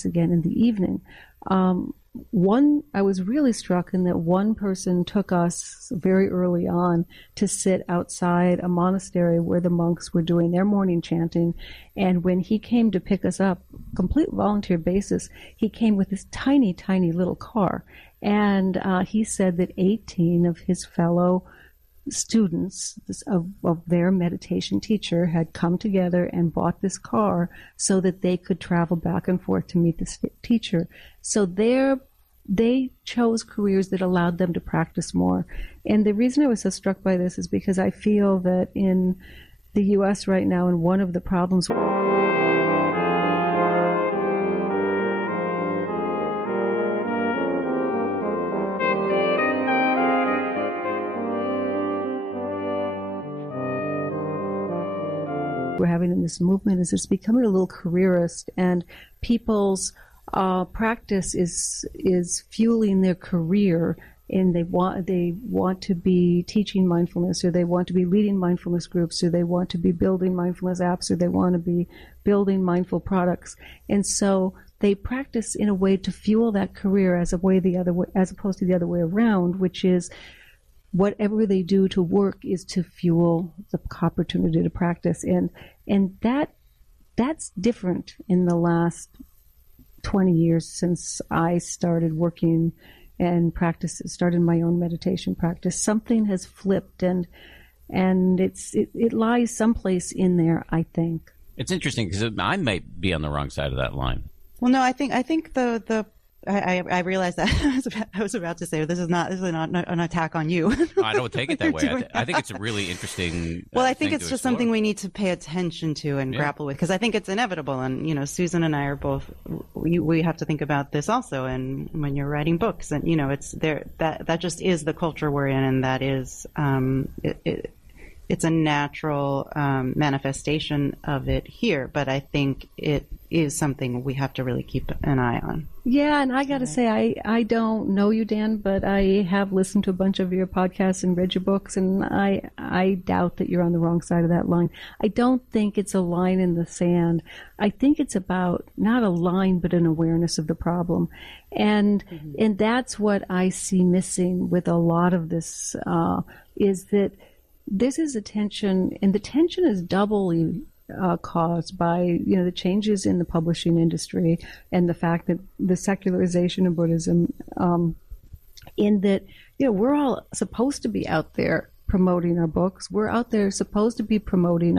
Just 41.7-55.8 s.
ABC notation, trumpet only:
X:1
M:4/4
L:1/8
Q:1/4=102
K:Fm
V:1 name="Trumpet"
c4 A2 c c | G2 B2 c2 A2 | B2 B2 G2 c2 | [K:Cm] c d e g f e d c |
d3 z d3 z | e2 c2 d2 f2 |]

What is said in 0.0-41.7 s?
again in the evening. Um, one, I was really struck in that one person took us very early on to sit outside a monastery where the monks were doing their morning chanting. And when he came to pick us up, complete volunteer basis, he came with this tiny, tiny little car. And uh, he said that 18 of his fellow students of, of their meditation teacher had come together and bought this car so that they could travel back and forth to meet this teacher. So their they chose careers that allowed them to practice more. And the reason I was so struck by this is because I feel that in the U.S. right now, and one of the problems